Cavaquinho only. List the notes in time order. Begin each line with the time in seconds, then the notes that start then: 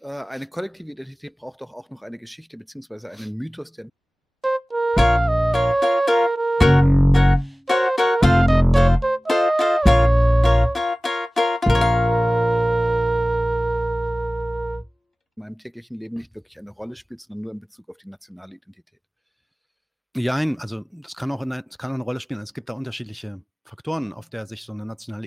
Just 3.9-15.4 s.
4.98 F4 A#4 C#5 F5
5.54 F4 A#4 C#5 F5
5.82 F4 A#4 C#5 F5
6.07 F4 A#4 C#5 F5
6.60 F#4 A#4 C#5 F#5
7.14 F#4 A#4 C#5 F#5
7.69 F#4 A#4 C#5 F#5
7.98 F#4 A#4 C#5 F#5
8.23 F4 A4 C5 F5
8.76 F4 A4 C5 F5
9.29 F4 A4 C5 F5
9.59 F4 A4 C5 F5
9.86 F4 A#4 C#5 F5
10.44 F4 A#4 C#5 F5
10.75 F4 A#4 C#5 F5
11.04 F4 A#4 C#5 F5
11.36 F4 A#4 C#5 F5
11.62 F4
11.70 A#4
11.75 C#5
11.81 F5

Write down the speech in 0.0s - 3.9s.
Äh, eine kollektive Identität braucht doch auch noch eine Geschichte beziehungsweise einen Mythos, der in